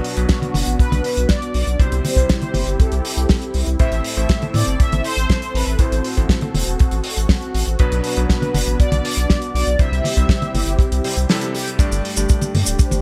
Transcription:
Already playing: electric grand piano B2 F#3 B3 D4 B4, analog synth pad B3 D4 F#4, analog polysynth F#4
0.04 open hi-hat
0.17 analog synth bass B1, electric grand piano B2 F#3 B3 D4 B4, closed hi-hat
0.29 analog polysynth F#4, kick, snare, closed hi-hat
0.42 closed hi-hat, high tom
0.54 analog synth bass F#1, open hi-hat, high tom
0.67 analog synth bass A1, closed hi-hat
0.79 analog polysynth B4, kick, closed hi-hat
0.92 analog synth bass B1, closed hi-hat, high tom
1.04 analog polysynth B4, open hi-hat
1.17 analog synth bass B1, closed hi-hat
1.29 analog polysynth D5, kick, snare, closed hi-hat
1.42 closed hi-hat
1.54 analog synth bass B1, analog polysynth D5, open hi-hat
1.67 analog synth bass B1, closed hi-hat
1.80 electric grand piano C3 G3 C4 E4 C5, analog synth pad C4 E4 G4, analog polysynth C5, kick, closed hi-hat
1.92 analog synth bass C2, closed hi-hat
2.05 open hi-hat, high tom
2.16 analog synth bass C2, electric grand piano C3 G3 C4 E4 C5, kick, closed hi-hat
2.29 kick, snare, closed hi-hat
2.42 closed hi-hat, high tom
2.54 analog synth bass G1, open hi-hat, high tom
2.67 analog synth bass G1, closed hi-hat
2.80 analog polysynth A4, kick, closed hi-hat
2.92 analog synth bass C2, closed hi-hat
3.05 open hi-hat
3.17 analog synth bass C2, closed hi-hat
3.29 kick, snare, open hi-hat
3.42 closed hi-hat
3.54 analog synth bass C2, open hi-hat
3.66 analog synth bass C2, closed hi-hat
3.79 electric grand piano A2 A3 C4 E4 C5, analog synth pad A4, analog polysynth E5, kick, closed hi-hat
3.92 analog synth bass A1, closed hi-hat
4.04 open hi-hat
4.17 analog synth bass A1, electric grand piano A2 A3 C4 E4 C5, analog polysynth E5, closed hi-hat
4.29 kick, snare, closed hi-hat
4.42 closed hi-hat, high tom
4.54 analog synth bass A2, analog polysynth D5, open hi-hat, high tom
4.67 analog synth bass G1, closed hi-hat
4.80 analog polysynth E5, kick, closed hi-hat
4.92 analog synth bass A1, closed hi-hat, high tom
5.04 analog polysynth C5, open hi-hat
5.17 analog synth bass A1, closed hi-hat
5.30 kick, snare, closed hi-hat
5.42 closed hi-hat
5.55 analog synth bass A1, analog polysynth B4, open hi-hat
5.67 analog synth bass A1, closed hi-hat
5.79 electric grand piano A2 A3 C4 E4 C5, analog synth pad F#4, analog polysynth C5, kick, closed hi-hat
5.92 analog synth bass A1, closed hi-hat
6.04 open hi-hat
6.17 analog synth bass A1, electric grand piano A2 A3 C4 E4 C5, kick, closed hi-hat
6.29 kick, snare, closed hi-hat
6.41 closed hi-hat, high tom
6.54 analog synth bass E1, open hi-hat, high tom
6.67 analog synth bass E1, closed hi-hat
6.79 kick, closed hi-hat
6.91 analog synth bass A1, closed hi-hat
7.04 open hi-hat
7.17 analog synth bass A1, closed hi-hat
7.29 kick, snare, open hi-hat
7.42 closed hi-hat
7.55 analog synth bass A1, open hi-hat
7.67 analog synth bass A1, closed hi-hat
7.79 electric grand piano B2 F#3 B3 D4 B4, analog synth pad B3 D4, analog polysynth B4, kick, closed hi-hat
7.92 analog synth bass B1, closed hi-hat
8.04 open hi-hat
8.17 analog synth bass B1, electric grand piano B2 F#3 B3 D4 B4, closed hi-hat
8.29 analog polysynth B4, kick, snare, closed hi-hat
8.42 closed hi-hat, high tom
8.54 analog synth bass F#1, open hi-hat, high tom
8.67 analog synth bass A1, closed hi-hat
8.79 analog polysynth D5, kick, closed hi-hat
8.92 analog synth bass B1, closed hi-hat, high tom
9.05 open hi-hat
9.17 analog synth bass B1, closed hi-hat
9.30 kick, snare, closed hi-hat
9.42 closed hi-hat
9.54 analog synth bass B1, analog polysynth D5, open hi-hat
9.67 analog synth bass B1, closed hi-hat
9.79 electric grand piano C3 G3 C4 E4 C5, analog synth pad C4 E4 G4, analog polysynth E5, kick, closed hi-hat
9.92 analog synth bass C2, closed hi-hat
10.04 open hi-hat, high tom
10.17 analog synth bass C2, electric grand piano C3 G3 C4 E4 C5, kick, closed hi-hat
10.29 kick, snare, closed hi-hat
10.42 closed hi-hat, high tom
10.54 analog synth bass G1, open hi-hat, high tom
10.67 analog synth bass G1, closed hi-hat
10.79 kick, closed hi-hat
10.92 analog synth bass C2, closed hi-hat
11.04 electric grand piano C3 G3 C4 E4 C5, open hi-hat
11.17 analog synth bass C2, closed hi-hat
11.29 electric grand piano C3 G3 C4 E4 A4, snare, open hi-hat
11.41 closed hi-hat
11.55 analog polysynth G4, open hi-hat
11.68 closed hi-hat
11.79 electric grand piano G2 A3 D4 G4 D5, analog synth pad A3 D4 G4, analog polysynth G4, kick, closed hi-hat, mid tom, cabasa
11.92 analog synth bass G1, closed hi-hat, cabasa
12.05 open hi-hat
12.17 analog synth bass G1, electric grand piano G2 A3 D4 G4 D5, closed hi-hat, cabasa
12.29 analog polysynth A4, kick, closed hi-hat, mid tom, cabasa
12.41 closed hi-hat, high tom, cabasa
12.54 analog synth bass G2, open hi-hat, high tom
12.66 analog synth bass D1, closed hi-hat, cabasa
12.79 analog polysynth C5, kick, closed hi-hat, mid tom, cabasa
12.91 analog synth bass G1, closed hi-hat, high tom, cabasa

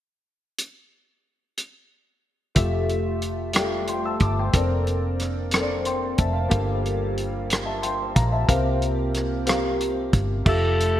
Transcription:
0.58 closed hi-hat
1.57 closed hi-hat
2.55 fingered electric bass F1, grand piano A3 F4 G4 E5, french horn section A3 F4 G4 E5, kick, closed hi-hat
2.89 closed hi-hat
3.22 closed hi-hat
3.53 grand piano G3 F4 G4 G5, cross-stick, closed hi-hat
3.60 grand piano A3
3.87 grand piano G5 C6, closed hi-hat
4.05 grand piano A5 E6
4.20 fingered electric bass G1, grand piano A5 D6, kick, closed hi-hat
4.39 grand piano G5 C6
4.52 fingered electric bass F1, french horn section A#3 C4 D4 C5, grand piano C4 A4 A#4 D5, kick, closed hi-hat
4.87 closed hi-hat
5.19 cross-stick, closed hi-hat
5.51 grand piano C4 A4 A#4 C5, cross-stick, closed hi-hat
5.60 grand piano D5
5.85 grand piano G5 C6, closed hi-hat
6.18 fingered electric bass F1, grand piano E5 A5, kick, closed hi-hat
6.33 grand piano C5 F5
6.48 fingered electric bass G1, grand piano G2 A#3 G4 A4 F5, french horn section F4 G4, kick, closed hi-hat
6.85 closed hi-hat
7.17 closed hi-hat
7.50 cross-stick, closed hi-hat
7.65 grand piano E5 A5
7.82 grand piano G5 C6, closed hi-hat
8.15 fingered electric bass A#1, grand piano F5 A#5, kick, closed hi-hat
8.32 grand piano E5 A5
8.47 fingered electric bass C2, grand piano C3 C4 G4 A#4 F5, french horn section A#3 C4, kick, closed hi-hat
8.82 closed hi-hat
9.14 cross-stick, closed hi-hat
9.45 grand piano C4 G4 A#4 F5, closed hi-hat
9.49 cross-stick
9.80 closed hi-hat
10.13 fingered electric bass G1, kick, closed hi-hat
10.45 fingered electric bass F1, grand piano A3 F4 G4 E5, alto saxophone A4, kick, crash
10.80 closed hi-hat

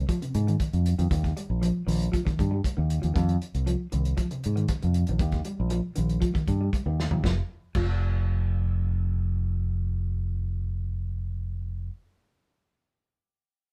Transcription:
0.09 clean electric guitar F3, kick, closed hi-hat
0.22 clean electric guitar C3, closed hi-hat
0.34 fingered electric bass G#2, closed hi-hat
0.47 clean electric guitar D#3, closed hi-hat
0.60 kick, closed hi-hat
0.73 fingered electric bass F2, closed hi-hat
0.86 closed hi-hat
0.99 fingered electric bass F2, clean electric guitar D#3, closed hi-hat
1.11 fingered electric bass D#2, clean electric guitar D#3, kick, closed hi-hat
1.24 kick, closed hi-hat
1.37 clean electric guitar G3, closed hi-hat
1.50 fingered electric bass A#1
1.62 clean electric guitar F3, closed hi-hat
1.87 fingered electric bass A#1, clean electric guitar D#3, open hi-hat
2.02 closed hi-hat
2.12 clean electric guitar F3, kick, closed hi-hat
2.25 clean electric guitar D#3, kick, closed hi-hat
2.39 fingered electric bass G2, kick, closed hi-hat
2.51 clean electric guitar G3
2.64 kick, closed hi-hat
2.77 fingered electric bass D#2, clean electric guitar D#3
2.90 closed hi-hat
3.02 fingered electric bass D#2, clean electric guitar F3, closed hi-hat
3.14 fingered electric bass F2, clean electric guitar D#3, kick, closed hi-hat
3.29 closed hi-hat
3.41 closed hi-hat
3.54 fingered electric bass C2, closed hi-hat
3.66 clean electric guitar F3, closed hi-hat
3.92 fingered electric bass C2, clean electric guitar D#3, closed hi-hat
4.05 closed hi-hat
4.17 clean electric guitar F3, kick, closed hi-hat
4.31 clean electric guitar C3, closed hi-hat
4.44 fingered electric bass G#2, closed hi-hat
4.56 clean electric guitar D#3, closed hi-hat
4.68 kick, closed hi-hat
4.82 fingered electric bass F2, clean electric guitar C3, closed hi-hat
4.94 closed hi-hat
5.07 fingered electric bass A#1, clean electric guitar D#3, closed hi-hat
5.19 fingered electric bass D#2, clean electric guitar D#3, kick, closed hi-hat
5.32 kick, closed hi-hat
5.44 clean electric guitar G3, closed hi-hat
5.60 fingered electric bass A#1
5.70 clean electric guitar F3, closed hi-hat
5.96 fingered electric bass A#1, clean electric guitar D#3, closed hi-hat
6.09 closed hi-hat
6.20 clean electric guitar F3, kick, closed hi-hat
6.34 clean electric guitar D#3, kick, closed hi-hat
6.48 fingered electric bass G2, kick, closed hi-hat
6.61 clean electric guitar G3
6.73 kick, closed hi-hat
6.86 fingered electric bass D#2, clean electric guitar D#3
7.00 snare
7.11 fingered electric bass D#2, clean electric guitar F3, floor tom
7.24 fingered electric bass F1, clean electric guitar F3, kick, snare
7.75 fingered electric bass F1, clean electric guitar F3, kick, crash

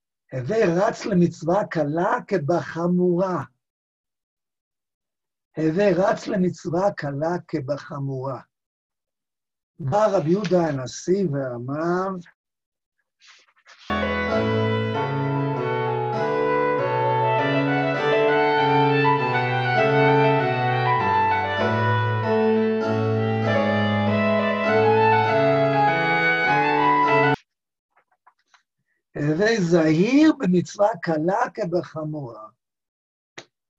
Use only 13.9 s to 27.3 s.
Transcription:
Already playing: harpsichord E2 G#3 D4 E4, cello E2, violin F#4 C#5
14.02 violin B4
14.28 harpsichord A3 C#4 E4
14.32 cello A2, harpsichord A2, violin E4 B4
14.94 cello C#3, harpsichord C#3, violin F#4 A4
15.02 violin B4
15.10 violin A4
15.20 violin B4
15.25 violin E4 A4
15.36 violin B4
15.44 violin A4
15.53 cello B2, harpsichord B2, violin F#4 B4
15.60 violin A4
15.86 violin G#4
16.13 harpsichord A3 D4 F#4
16.18 harpsichord D3, cello D3, violin B4
16.78 harpsichord B2, cello B2, violin A4 C#5
17.24 violin E5
17.39 harpsichord C#3, cello C#3, violin B4 D5
17.54 violin E5
17.69 violin F#5
17.83 violin E5
17.95 harpsichord B3 E4 G4, violin D5
17.99 harpsichord D3, cello D3, violin A4
18.12 violin E5
18.28 violin F#5
18.58 cello C#3, harpsichord C#3, violin G5
18.89 violin A5
19.04 violin B5
19.19 cello B2, harpsichord B2, violin G4 A5
19.34 violin F#5
19.49 violin G5
19.65 violin F#5
19.74 harpsichord A3 E4 G4
19.78 harpsichord C#3, cello C#3, violin A4 E5
19.94 violin F#5
20.08 violin G5
20.24 violin E5
20.39 harpsichord B2, cello B2, violin F#4 F#5
20.70 violin G5
20.86 violin B5
21.00 harpsichord G2, cello G2, violin E4 A5
21.31 violin F#5
21.46 violin D5
21.57 harpsichord A3 D4 F#4, violin B4
21.61 harpsichord A2, cello A2, violin F#4
22.23 harpsichord A3, cello A3, violin F#4 A4
22.55 violin E4
22.81 harpsichord C#4 E4 A4
22.85 harpsichord A2, cello A2, violin F#4
23.18 violin G4
23.42 harpsichord B3 E4 B4
23.47 cello G#2, harpsichord G#2, violin G#4 D5
23.54 violin C#5
23.63 violin D5
24.07 cello G#3, harpsichord G#3, violin B4 E5
24.39 violin D5
24.53 violin E5
24.64 harpsichord C#4 E4 A4, violin A4
24.68 cello A2, harpsichord A2, violin F#5
24.84 violin G#5
24.98 violin A5
25.12 violin F#5
25.24 cello C#3, harpsichord C#4 E4 A4, violin G#4
25.28 harpsichord C#3, violin E5
25.73 violin G#5
25.88 harpsichord E3, cello E3, violin F#5
26.44 harpsichord D3 B3 F#4 B4, cello D3, violin F#4 G#5
26.64 violin A5
26.78 violin B5
27.03 harpsichord C#4 E4 A4
27.07 cello C#3, harpsichord C#3, violin A4 E5
27.23 violin F#5

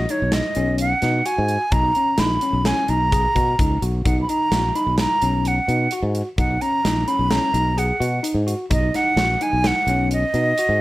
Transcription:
Already playing: flute D#5
0.09 tine electric piano D#4, flute C#5, closed hi-hat
0.22 fretless electric bass B1
0.32 flute D#5, snare, closed hi-hat
0.55 fretless electric bass B1, tine electric piano C#4, closed hi-hat
0.78 flute F#5, closed hi-hat
1.02 fretless electric bass B2, tine electric piano D#4, snare, closed hi-hat
1.26 tine electric piano F#4, flute G#5, closed hi-hat
1.38 fretless electric bass G#2
1.48 closed hi-hat
1.72 fretless electric bass B1, tine electric piano D#4, flute A#5, kick, closed hi-hat
1.95 tine electric piano C#4, closed hi-hat
2.18 fretless electric bass A#1, tine electric piano D#4, flute B5, snare, closed hi-hat
2.41 tine electric piano C#4, closed hi-hat
2.53 fretless electric bass B1
2.65 tine electric piano C#4, flute G#5, snare, closed hi-hat
2.88 fretless electric bass B1, tine electric piano D#4, flute A#5, closed hi-hat
3.12 tine electric piano G#4, kick, closed hi-hat
3.35 fretless electric bass B2, tine electric piano F#4, kick, closed hi-hat
3.59 fretless electric bass C#2, tine electric piano D#4, kick, closed hi-hat
3.82 fretless electric bass B1, tine electric piano F#4, closed hi-hat
4.05 fretless electric bass B1, tine electric piano D#4, flute F#5, kick, closed hi-hat
4.22 flute B5
4.29 tine electric piano D#4, flute A#5, closed hi-hat
4.51 fretless electric bass A#1, tine electric piano F#4, snare, closed hi-hat
4.75 tine electric piano D#4, flute B5, closed hi-hat
4.87 fretless electric bass B1
4.98 flute A#5, snare, closed hi-hat
5.22 fretless electric bass B1, tine electric piano C#4, closed hi-hat
5.45 flute F#5, closed hi-hat
5.68 fretless electric bass B2, tine electric piano D#4, closed hi-hat
5.91 tine electric piano F#4, closed hi-hat
6.03 fretless electric bass G#2
6.15 closed hi-hat
6.38 fretless electric bass B1, tine electric piano D#4, flute F#5, kick, closed hi-hat
6.61 tine electric piano C#4, flute A#5, closed hi-hat
6.84 fretless electric bass A#1, tine electric piano D#4, snare, closed hi-hat
7.08 tine electric piano C#4, flute B5, closed hi-hat
7.19 fretless electric bass B1
7.31 tine electric piano C#4, flute A#5, snare, closed hi-hat
7.54 fretless electric bass B1, tine electric piano D#4, closed hi-hat
7.77 tine electric piano G#4, flute F#5, closed hi-hat
8.00 fretless electric bass B2, tine electric piano F#4, closed hi-hat
8.23 tine electric piano D#4, closed hi-hat
8.34 fretless electric bass G#2
8.47 tine electric piano F#4, closed hi-hat
8.70 fretless electric bass B1, tine electric piano D#4, flute D#5, kick, closed hi-hat
8.94 tine electric piano D#4, flute F#5, snare, closed hi-hat
9.16 fretless electric bass A#1, tine electric piano F#4, snare, closed hi-hat
9.41 tine electric piano D#4, flute G#5, closed hi-hat
9.53 fretless electric bass B1
9.64 flute F#5, snare, closed hi-hat
9.87 fretless electric bass B1, tine electric piano C#4, closed hi-hat
10.11 flute D#5, closed hi-hat
10.34 fretless electric bass B2, tine electric piano D#4, closed hi-hat
10.58 tine electric piano F#4, closed hi-hat
10.69 fretless electric bass G#2

